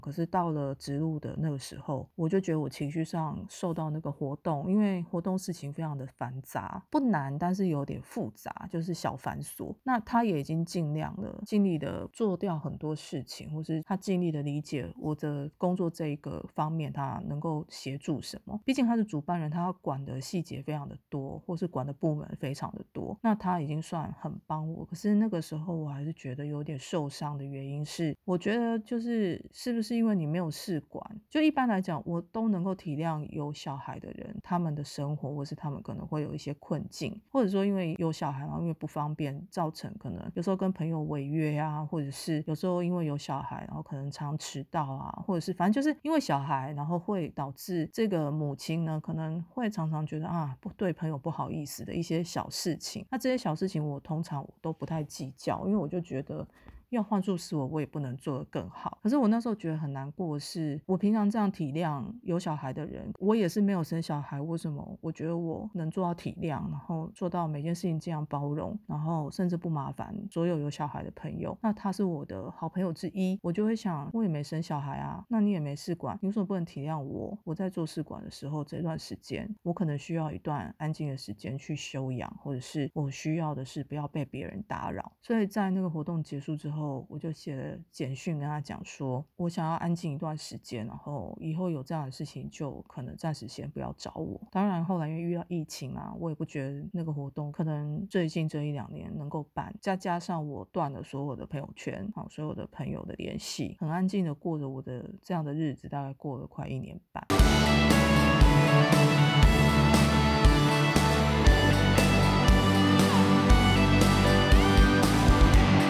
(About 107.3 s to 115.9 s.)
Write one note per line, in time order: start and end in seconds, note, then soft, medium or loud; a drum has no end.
107.30 107.40 B3 medium
107.30 107.42 D4 medium
107.30 111.41 E5 medium
107.30 109.38 E6 medium
107.38 108.29 D2 medium
107.38 107.64 D3 medium
107.38 107.65 E3 medium
107.38 107.65 A3 medium
107.38 107.66 D4 loud
107.38 107.65 E4 loud
107.38 111.41 A4 medium
107.38 107.64 A4 medium
107.38 107.66 F#5 medium
107.38 115.49 A5 medium
107.38 kick loud
107.38 open hi-hat medium
107.38 crash medium
107.38 tambourine soft
107.64 107.90 D3 medium
107.64 107.91 E3 medium
107.64 107.91 A3 medium
107.64 107.91 D4 medium
107.64 107.91 E4 medium
107.64 107.91 A4 medium
107.64 107.92 E5 medium
107.64 tambourine medium
107.90 108.15 D3 medium
107.90 108.15 E3 medium
107.90 108.16 A3 medium
107.90 108.17 D4 medium
107.90 108.42 E4 medium
107.90 108.41 A4 medium
107.90 108.44 C#5 medium
107.90 snare loud
107.90 open hi-hat medium
107.90 tambourine medium
108.15 108.40 D3 medium
108.15 108.41 E3 medium
108.15 108.41 A3 medium
108.15 108.42 D4 medium
108.15 tambourine medium
108.41 108.65 D3 medium
108.41 108.86 D3 medium
108.41 108.67 E3 medium
108.41 108.66 A3 medium
108.41 108.68 D4 medium
108.41 109.18 E4 medium
108.41 108.93 E4 medium
108.41 108.93 A4 loud
108.41 108.67 B4 medium
108.41 kick loud
108.41 open hi-hat medium
108.41 tambourine medium
108.66 108.91 D3 medium
108.66 108.92 E3 medium
108.66 108.92 A3 medium
108.66 108.93 D4 loud
108.66 108.80 C#5 medium
108.66 tambourine medium
108.81 108.93 D5 medium
108.92 109.16 D3 loud
108.92 109.37 D3 medium
108.92 109.18 E3 medium
108.92 109.17 A3 medium
108.92 109.19 D4 loud
108.92 109.43 E4 medium
108.92 109.43 A4 medium
108.92 109.19 E5 medium
108.92 snare loud
108.92 open hi-hat medium
108.92 tambourine medium
109.17 109.41 D3 medium
109.17 109.43 E3 medium
109.17 109.42 A3 medium
109.17 109.43 D4 medium
109.17 110.44 E4 medium
109.17 109.44 F#5 medium
109.17 tambourine soft
109.41 110.33 D2 loud
109.41 109.67 D3 medium
109.41 109.68 E3 medium
109.41 109.68 A3 medium
109.41 109.69 D4 medium
109.41 109.69 E4 medium
109.41 109.67 A4 loud
109.41 110.45 E5 medium
109.41 111.44 F#6 medium
109.41 kick loud
109.41 open hi-hat medium
109.41 tambourine soft
109.68 109.92 D3 medium
109.68 109.93 E3 medium
109.68 109.93 A3 medium
109.68 109.94 D4 medium
109.68 109.94 E4 medium
109.68 109.94 A4 medium
109.68 tambourine medium
109.93 110.17 D3 medium
109.93 110.18 E3 medium
109.93 110.18 A3 medium
109.93 110.19 D4 medium
109.93 110.45 E4 medium
109.93 110.45 A4 medium
109.93 snare loud
109.93 open hi-hat medium
109.93 tambourine medium
110.18 110.42 D3 medium
110.18 110.43 E3 medium
110.18 110.43 A3 medium
110.18 110.44 D4 medium
110.43 110.68 D3 medium
110.43 110.90 D3 medium
110.43 110.69 E3 medium
110.43 110.69 A3 medium
110.43 110.70 D4 medium
110.43 111.21 E4 medium
110.43 110.95 E4 medium
110.43 110.95 A4 medium
110.43 110.69 D5 medium
110.43 kick loud
110.43 open hi-hat medium
110.43 tambourine medium
110.69 110.93 D3 medium
110.69 110.94 E3 medium
110.69 110.94 A3 medium
110.69 110.95 D4 medium
110.69 111.17 E5 medium
110.69 tambourine medium
110.94 111.40 D2 medium
110.94 111.19 D3 medium
110.94 111.20 E3 loud
110.94 111.20 A3 medium
110.94 111.21 D4 loud
110.94 111.47 E4 medium
110.94 111.45 A4 medium
110.94 snare loud
110.94 open hi-hat medium
110.94 tambourine medium
111.10 snare soft
111.20 111.44 D3 medium
111.20 111.46 E3 medium
111.20 111.45 A3 medium
111.20 111.47 D4 loud
111.20 112.49 E4 medium
111.20 tambourine soft
111.45 112.37 G1 loud
111.45 111.70 G2 medium
111.45 111.70 D3 loud
111.45 111.72 E3 medium
111.45 111.71 G3 loud
111.45 111.71 B3 loud
111.45 111.72 D4 medium
111.45 111.70 G4 loud
111.45 115.49 B4 medium
111.45 111.72 D5 medium
111.45 115.49 G5 medium
111.45 113.48 E6 medium
111.45 kick loud
111.45 open hi-hat medium
111.45 tambourine soft
111.70 111.96 G2 medium
111.70 111.96 D3 medium
111.70 111.97 E3 medium
111.70 111.97 G3 medium
111.70 111.98 B3 medium
111.70 111.98 D4 medium
111.70 111.98 G4 medium
111.70 111.97 F#5 loud
111.70 tambourine medium
111.96 112.21 G2 medium
111.96 112.21 D3 medium
111.96 113.00 E3 medium
111.96 112.22 G3 medium
111.96 112.23 B3 medium
111.96 112.23 D4 medium
111.96 112.49 G4 medium
111.96 112.44 E5 medium
111.96 snare loud
111.96 open hi-hat soft
111.96 tambourine medium
112.22 112.47 G2 medium
112.22 112.47 D3 medium
112.22 112.49 G3 medium
112.22 112.49 B3 medium
112.22 112.50 D4 medium
112.22 tambourine medium
112.45 112.72 G2 medium
112.45 112.93 G2 medium
112.45 112.72 D3 medium
112.45 113.19 D5 medium
112.45 kick loud
112.45 open hi-hat medium
112.45 tambourine medium
112.49 112.73 G3 medium
112.49 112.74 B3 medium
112.49 112.74 D4 medium
112.49 113.00 G4 loud
112.73 112.98 G2 medium
112.73 112.97 D3 medium
112.73 112.99 G3 medium
112.73 112.99 B3 medium
112.73 113.00 D4 medium
112.73 tambourine medium
112.98 113.24 G2 medium
112.98 113.44 G2 medium
112.98 113.24 D3 medium
112.98 113.50 E3 medium
112.98 113.25 G3 medium
112.98 113.25 B3 medium
112.98 113.26 D4 loud
112.98 113.50 G4 medium
112.98 snare loud
112.98 open hi-hat medium
112.98 tambourine medium
113.13 snare soft
113.24 113.48 G2 medium
113.24 113.49 D3 medium
113.24 113.50 G3 medium
113.24 113.50 B3 medium
113.24 113.51 D4 medium
113.24 tambourine soft
113.49 114.40 G1 loud
113.49 113.74 G2 medium
113.49 113.74 D3 medium
113.49 113.75 E3 medium
113.49 113.74 G3 loud
113.49 113.75 B3 loud
113.49 113.76 D4 medium
113.49 113.74 G4 loud
113.49 113.76 F#5 medium
113.49 115.51 F#6 medium
113.49 kick loud
113.49 open hi-hat medium
113.49 tambourine soft
113.75 113.99 G2 medium
113.75 114.00 D3 medium
113.75 114.01 E3 medium
113.75 114.01 G3 medium
113.75 114.01 B3 medium
113.75 114.01 D4 medium
113.75 114.01 G4 medium
113.75 114.25 E5 medium
113.75 tambourine medium
114.00 114.25 G2 medium
114.00 114.25 D3 medium
114.00 115.02 E3 medium
114.00 114.26 G3 medium
114.00 114.27 B3 medium
114.00 114.27 D4 medium
114.00 114.52 G4 medium
114.00 snare loud
114.00 open hi-hat medium
114.00 tambourine medium
114.25 114.50 G2 medium
114.25 114.51 D3 medium
114.25 114.52 G3 medium
114.25 114.52 B3 medium
114.25 114.53 D4 medium
114.25 114.52 D5 medium
114.25 tambourine medium
114.50 114.76 G2 medium
114.50 114.97 G2 medium
114.50 114.76 D3 medium
114.50 114.76 G3 medium
114.50 114.77 B3 medium
114.50 115.03 G4 medium
114.50 114.98 G5 medium
114.50 kick loud
114.50 open hi-hat medium
114.50 tambourine medium
114.54 114.77 D4 medium
114.77 115.01 G2 medium
114.77 115.02 D3 medium
114.77 115.02 G3 medium
114.77 115.03 B3 medium
114.77 115.04 D4 loud
114.77 kick medium
114.77 tambourine medium
115.02 115.26 A1 medium
115.02 115.27 G2 loud
115.02 115.28 D3 medium
115.02 115.53 E3 medium
115.02 115.28 G3 medium
115.02 115.29 B3 medium
115.02 115.29 D4 loud
115.02 115.53 G4 medium
115.02 snare loud
115.02 open hi-hat medium
115.02 tambourine loud
115.17 snare soft
115.28 115.51 G1 medium
115.28 115.52 G2 medium
115.28 115.53 D3 medium
115.28 115.53 G3 medium
115.28 115.53 B3 medium
115.28 115.53 D4 medium
115.28 kick medium
115.41 kick medium
115.53 115.76 G1 loud
115.53 115.90 G2 medium
115.53 115.90 D3 loud
115.53 115.80 E3 medium
115.53 115.90 G3 medium
115.53 115.90 B3 loud
115.53 115.90 D4 loud
115.53 115.78 G4 medium
115.53 115.90 B4 medium
115.53 115.90 G5 medium
115.53 115.90 D6 medium
115.53 115.90 E6 medium
115.53 kick loud
115.53 tambourine soft
115.53 crash medium
115.78 115.90 E3 medium
115.78 115.90 G3 medium
115.78 115.90 B3 medium
115.78 115.90 D4 medium
115.78 115.90 G4 medium
115.78 tambourine medium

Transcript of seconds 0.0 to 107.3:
可是到了植入的那个时候，我就觉得我情绪上受到那个活动，因为活动事情非常的繁杂，不难，但是有点复杂，就是小繁琐。那他也已经尽量了，尽力的做掉很多。”事情，或是他尽力的理解我的工作这一个方面，他能够协助什么。毕竟他是主办人，他要管的细节非常的多，或是管的部门非常的多。那他已经算很帮我，可是那个时候我还是觉得有点受伤的原因是，我觉得就是是不是因为你没有试管？就一般来讲，我都能够体谅有小孩的人他们的生活，或是他们可能会有一些困境，或者说因为有小孩，然后因为不方便，造成可能有时候跟朋友违约啊，或者是有时候因为有小孩，然后可能常迟到啊，或者是反正就是因为小孩，然后会导致这个母亲呢可能会常常觉得啊不对朋友不好意思的一些小事情。那这些小事情我通常我都不太计较，因为我就觉得。要换做是我，我也不能做得更好。可是我那时候觉得很难过，是我平常这样体谅有小孩的人，我也是没有生小孩，为什么？我觉得我能做到体谅，然后做到每件事情这样包容，然后甚至不麻烦所有有小孩的朋友。那他是我的好朋友之一，我就会想，我也没生小孩啊，那你也没试管，你为什么不能体谅我？我在做试管的时候这段时间，我可能需要一段安静的时间去休养，或者是我需要的是不要被别人打扰。所以在那个活动结束之后。后我就写了简讯跟他讲说，我想要安静一段时间，然后以后有这样的事情就可能暂时先不要找我。当然后来因为遇到疫情啊，我也不觉得那个活动可能最近这一两年能够办。再加上我断了所有的朋友圈，好所有的朋友的联系，很安静的过着我的这样的日子，大概过了快一年半。